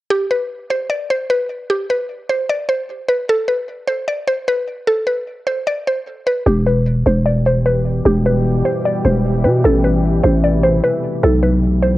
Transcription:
0.10 G4
0.31 B4
0.70 C5
0.90 D5
1.10 C5
1.30 B4
1.70 G4
1.90 B4
2.29 C5
2.49 D5
2.69 C5
3.08 B4
3.29 A4
3.48 B4
3.88 C5
4.08 D5
4.28 C5
4.48 B4
4.87 A4
5.07 B4
5.47 C5
5.67 D5
5.87 C5
6.27 B4
6.46 E1 B2 E3 G3 G4
6.66 B4
7.06 E1 C5
7.25 D5
7.46 C5
7.65 B4
8.05 E1 G4
8.26 B4
8.65 C5
8.85 D5
9.05 E1 C5
9.44 B2 B4
9.64 A1 C3 A3 E4 A4
9.84 B4
10.23 A1 C5
10.44 D5
10.63 C5
10.84 B4
11.23 B1 B2 D3 F#3 F#4 A4
11.43 B4
11.82 C5

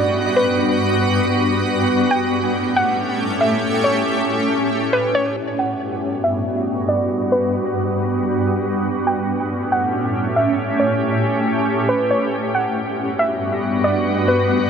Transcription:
Already playing: G2 G3 B3 F#4 D5
0.36 B4
1.89 A2 A3 C#4 G4
2.11 G5
2.76 F#5
3.41 E5
3.84 C#5
4.93 B4
5.15 C#5
5.37 G2 G3 B3 F#4
5.59 F#5
6.24 E5
6.89 D5
7.32 B4
8.85 A2 A3 C#4 G4
9.07 G5
9.72 F#5
10.36 E5
10.80 C#5
11.89 B4
12.11 C#5
12.32 G2 G3 B3 F#4
12.55 F#5
13.19 E5
13.84 D5
14.28 B4

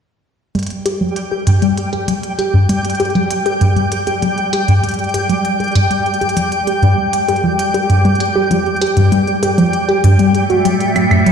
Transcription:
0.55 G3 G5, closed hi-hat
0.59 closed hi-hat
0.63 closed hi-hat
0.67 closed hi-hat
0.70 closed hi-hat
0.86 G4, closed hi-hat
1.01 F#3
1.16 closed hi-hat
1.31 G4
1.47 G2, closed hi-hat
1.62 G3, closed hi-hat
1.77 closed hi-hat
1.93 G4, closed hi-hat
2.08 F#3, closed hi-hat
2.23 closed hi-hat
2.39 G4, closed hi-hat
2.54 G2
2.69 G3, closed hi-hat
2.85 closed hi-hat
2.90 closed hi-hat
2.95 closed hi-hat
3.00 G4, closed hi-hat
3.05 closed hi-hat
3.10 closed hi-hat
3.15 F#3, closed hi-hat
3.31 closed hi-hat
3.46 G4, closed hi-hat
3.61 G2, closed hi-hat
3.76 G3, closed hi-hat
3.92 closed hi-hat
4.07 G4, closed hi-hat
4.22 F#3, closed hi-hat
4.38 closed hi-hat
4.53 G4, closed hi-hat
4.68 G2, closed hi-hat
4.83 G3, closed hi-hat
4.89 closed hi-hat
4.91 closed hi-hat
4.94 closed hi-hat
4.99 closed hi-hat
5.04 closed hi-hat
5.09 closed hi-hat
5.14 G4, closed hi-hat
5.29 F#3, closed hi-hat
5.45 closed hi-hat
5.60 G4, closed hi-hat
5.64 closed hi-hat
5.68 closed hi-hat
5.72 G2, closed hi-hat
5.75 closed hi-hat
5.79 closed hi-hat
5.83 closed hi-hat
5.87 G3, closed hi-hat
5.91 closed hi-hat
6.06 closed hi-hat
6.14 closed hi-hat
6.21 G4, closed hi-hat
6.29 closed hi-hat
6.37 F3, closed hi-hat
6.52 closed hi-hat
6.67 G4, closed hi-hat
6.82 G2, closed hi-hat
6.98 G3
7.13 closed hi-hat
7.28 G4, closed hi-hat
7.36 closed hi-hat
7.44 F3
7.59 closed hi-hat
7.74 G4, closed hi-hat
7.90 G2, closed hi-hat
8.05 G3, closed hi-hat
8.15 closed hi-hat
8.20 closed hi-hat
8.36 G4
8.51 F3, closed hi-hat
8.66 closed hi-hat
8.76 closed hi-hat
8.81 G4, closed hi-hat
8.87 closed hi-hat
8.97 G2, closed hi-hat
9.12 G3, closed hi-hat
9.27 closed hi-hat
9.43 G4, closed hi-hat
9.58 F3, closed hi-hat
9.73 closed hi-hat
9.89 G4, closed hi-hat
10.04 G2, closed hi-hat
10.19 G3, closed hi-hat
10.35 A3, closed hi-hat
10.50 F#4, closed hi-hat
10.65 F#3, closed hi-hat
10.81 closed hi-hat
10.96 F#3, closed hi-hat, claves
11.06 E4
11.11 F#2 A4, closed hi-hat, claves
11.25 F#3 C#5, closed hi-hat

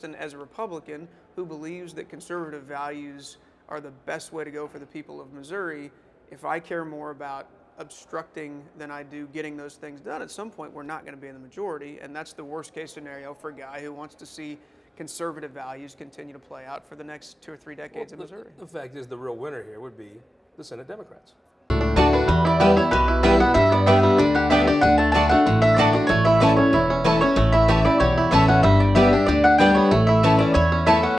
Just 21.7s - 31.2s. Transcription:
Already playing: C#2 A2 A3 A4
21.81 D4
21.96 D2 D3 A3 D4 F#4 D5 A5
22.13 D4 B4
22.28 E2 G3
22.45 E4 D5
22.60 E3 G3 B3 E4 G4 B4 G5
22.77 B3 E4 C#5
22.91 B1 B2 G4 B4
23.08 E4
23.23 E3 G3 B3 E4 B4 E5 G5
23.40 B3 E4 F#5
23.54 G2 G3 E5
23.72 B3 D5
23.86 G3 B3 D4 G4 D5 E5 G5
24.03 G3
24.18 D2 D3 D4 D5
24.35 G4 F#5
24.50 G3 B3 D4 G4 D5 E5 G5
24.67 D4 G4 D5
24.81 D2 D3 D4 F#5
24.98 A3 A5
25.12 D3 A3 D4 F#4 D5 A5
25.16 F#4 A5
25.29 A3 D4 F#4 F#5
25.46 A1 A2 D3
25.62 D4 E5
25.77 D3 A3 D4 F#4 D5 A5
25.93 D4 F#4 D5
26.07 A1 A2 A3 C#5
26.25 E4 E5
26.40 E3 A3 C#4 E4 C#5 D5 A5
26.57 C#4 E4 C#5
26.73 E1 E2 E4
26.90 C#4
27.05 E3 A3 C#4 E4 C#5 A5
27.21 C#4 E4 C#5
27.36 A1 A2 A3
27.52 E4 E5
27.68 E3 A3 C#4 E4 G4 C#5 A5
27.85 C#4 E4 D5
28.00 B1 E2 G4 C#5
28.18 E4
28.31 A1 E3 A3 C#4 E4 C#5 E5 A5
28.48 C#4 F#5
28.63 G1 G2 G3 E5
28.80 D5
28.95 G3 B3 D4 G4 D5 E5 G5
29.13 D4 G4
29.26 D2 D3 G4 D5
29.44 D4 F#5
29.58 G3 B3 D4 G4 D5 G5
29.75 B3 C#5
29.91 A1 A2 A3
30.07 E4 E5
30.23 E3 A3 C#4 E4 C#5 A5
30.38 C#4 D5
30.54 E2 E4 C#5
30.72 C#4
30.86 E3 A3 C#4 E4 C#5 E5 A5
31.03 C#4 F#5

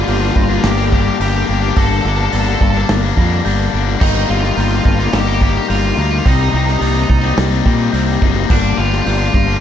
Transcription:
Already playing: G2 G3
0.04 G1 G2 D3 F4, open hi-hat
0.08 G3 A#3 D4 G6
0.12 F4
0.20 G3 A#3 D4 F4
0.28 F4
0.35 G1 D4 F4 A#6, muted distorted electric guitar stroke, kick
0.42 F4
0.49 G3 A#3 D4 F4
0.58 F4
0.63 G1 A#3 G4, snare, open hi-hat
0.70 G4
0.77 G3 A#3 D4 G4
0.85 G4
0.91 D3 G3 A#3 D4 G4, kick
1.01 G4
1.08 G4
1.19 G1 G2 D3 G3 A#3 D4 G4 G6, open hi-hat
1.29 G4
1.37 G4
1.46 G1 D3 G3 A#3 G4
1.51 D4 G4
1.61 G3 A#3 D4 G4
1.70 G4
1.75 G1 G2 D3 G3 A#3 D4 A4 A#6, kick, open hi-hat
1.85 A4
1.93 A4
2.00 D3 A4
2.05 G1 G3 A#3 D4 A4
2.16 A#3 D4 A4
2.21 G3 A4
2.32 G1 G2 D3 G3 A#3 D4 A4 A6, open hi-hat
2.39 A4
2.46 G3 A#3 D4 A4
2.54 A4
2.61 G1 D4 A4 A6, muted distorted electric guitar stroke, kick
2.70 D4 A4
2.76 G3 A#3 A4
2.89 G1 A#3, snare, open hi-hat
3.03 G3 A#3 D4
3.17 F2 D3 G3 A#3 D4 A#6, kick
3.44 G1 G2 D3 G3 A#3 D4 G6, open hi-hat
3.72 G1 D3 G3 A#3 D4
3.86 G3 A#3 D4
4.00 G1 G2 D#3 G3 A#3 D#4 G6, kick, crash
4.28 G1 D#3 G3 A#3 D#4 F4
4.37 F4
4.42 G3 A#3 D#4 F4, snare
4.53 G2 F4
4.57 G1 D#3 G3 A#3 D#4 F4 G6, open hi-hat
4.68 D#4 F4
4.73 G3 A#3 F4
4.84 G1 D#4 F4 A#6, muted distorted electric guitar stroke, kick
4.91 F4
4.98 G3 A#3 D#4 F4
5.08 F4
5.13 G1 A#3 G4, snare, open hi-hat
5.21 G4
5.26 G3 A#3 D#4 G4
5.35 G4
5.40 D#3 G3 A#3 D#4 G4, kick
5.50 G4
5.58 G4
5.68 G1 G2 D#3 G3 A#3 D#4 F4 G6, open hi-hat
5.79 F4
5.86 F4
5.95 D2 D#3 G3 A#3 F4
5.99 D#4 F4
6.10 G3 A#3 D#4 F4
6.18 F4
6.25 C2 C3 G3 C4 D#4 A#6, kick, open hi-hat
6.34 D#4
6.41 D#4
6.49 C3 D#4
6.54 C2 G3 C4 D#4
6.65 C4 D#4, snare
6.69 G3 D#4
6.80 C2 C3 G3 A#3 C4 D#4 A6, open hi-hat
6.87 D#4
6.93 G3 C4 D#4
7.03 D#4
7.08 C2 D#4 A6, muted distorted electric guitar stroke, kick
7.19 D#4
7.23 G3 C4 D#4
7.38 C2 A#3, snare, open hi-hat
7.50 G3 C4 D#4
7.64 A#2 C3 G3 C4 D#4 A#6, kick
7.92 C2 C3 G3 A#3 C4 D#4 G6, open hi-hat
8.21 F#1 C3 G3 C4 D#4, kick
8.35 G3 C4 D#4
8.49 G1 G2 D3 G3 A#3 D4 G6, kick, crash
8.77 G1 D3 G3 A#3 D4 F4
8.86 F4
8.91 G3 A#3 D4 F4, snare
9.02 G2 D3 F4
9.06 G1 G3 A#3 D4 F4 G6, open hi-hat
9.18 A#3 D4 F4
9.22 G3 F4
9.34 G1 D4 F4 A#6, muted distorted electric guitar stroke, kick
9.47 G3 A#3 D4

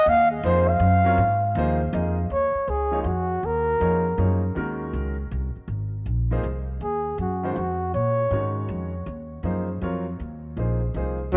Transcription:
Already playing: D#5
0.06 D#2 F5
0.31 G#4
0.43 F2 F3 A#3 D#4 G#4 C5
0.69 F5
0.80 F#2
1.04 F#3 C4 F4 A#4 C#5
1.18 G#2
1.55 D#2 F3 A#3 D#4 G#4 C5
1.92 F2 F3 A#3 D#4 G#4 D#5
2.30 D#2 C#5
2.54 muted upright bass stroke
2.68 C#2 G#4
2.91 F3 A#3 D#4 G#4 C#5
3.02 F2 F4
3.06 F#4
3.43 D#2 A#4
3.80 F2 F3 A#3 D#4 G#4 C#5
4.18 F#2 F3 A#3 D#4 G#4 C#5
4.55 D#2 D#3 G#3 C#4 F#4 A#4
4.93 C#2
5.31 C2
5.56 muted upright bass stroke
5.68 G#1
6.06 A#1
6.31 F3 A#3 D#4 G#4 C5
6.43 C2
6.81 D#2 G#4
7.18 F#2 F#4
7.43 D#3 G#3 C#4 F#4 C5
7.53 F2 F4
7.57 F#4
7.94 A#2 C#5
8.31 G#2 D#3 G#3 C#4 F#4 C#5
8.69 F2
9.06 D#2
9.43 F#2 F3 A#3 D#4 G#4 C5
9.81 F2 F#3 C4 F4 A#4 C#5
10.19 D#2
10.57 A#1 F3 A#3 D#4 G#4 C5
10.94 C2 F3 A#3 D#4 G#4 C5
11.32 D#2 C#3 F#3 C4

